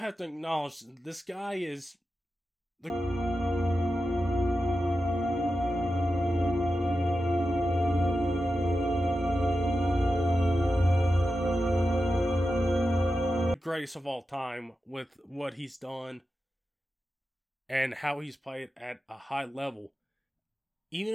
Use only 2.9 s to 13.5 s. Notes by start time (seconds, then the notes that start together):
Already playing: A#1 F2 A#3 C#4 F4 A#4 F5
6.83 A#3 A#4
7.99 C5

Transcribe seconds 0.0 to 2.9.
have to acknowledge this guy is the